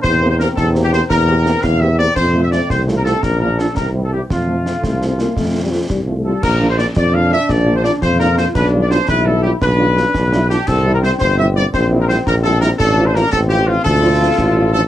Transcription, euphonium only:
\new Staff \with { instrumentName = "Euphonium" } { \time 6/8 \key f \major \tempo 4. = 113 r2. | r2. | r2. | r2. |
r4. a8. c'16 bes8 | a8. g16 f8 g8. a16 g8 | r2. | r2. |
r2. | r2. | r2. | r2. |
r2. | r2. | }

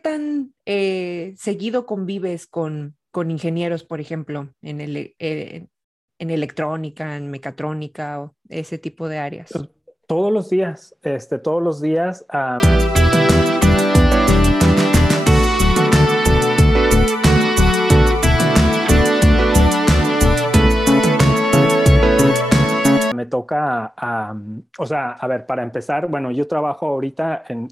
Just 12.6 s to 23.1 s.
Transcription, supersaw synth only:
\new Staff \with { instrumentName = "Supersaw synth" } { \time 4/4 \key d \major \tempo 4 = 91 << { <e'' b'' e'''>1 | <fis'' d'''>1~ | <fis'' d'''>1 | <e'' b'' cis'''>1 | } \\ { g'1 | a'1~ | a'1~ | a'1 | } >> }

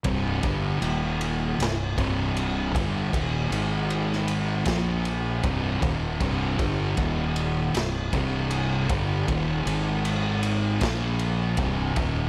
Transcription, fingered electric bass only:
\new Staff \with { instrumentName = "Fingered electric bass" } { \clef bass \time 4/4 \key c \minor \tempo 4 = 78 c,,8 g,,8 ees,,4 c,,8 c,,4 g,,8 | ees,,8 aes,,4. bes,,4 c,,8 ees,,8 | c,,8 g,,8 ees,,4 c,,8 c,,4 g,,8 | ees,,8 aes,,4. bes,,4 c,,8 ees,,8 | }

